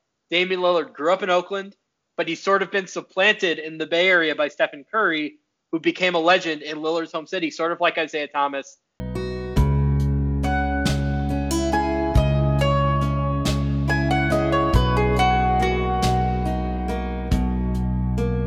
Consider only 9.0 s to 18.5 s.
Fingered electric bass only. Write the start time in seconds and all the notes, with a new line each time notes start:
Already playing: B1
9.57 C#2
10.88 C#2
12.15 C#2
13.47 C#2
14.74 B1
16.04 B1
17.32 B1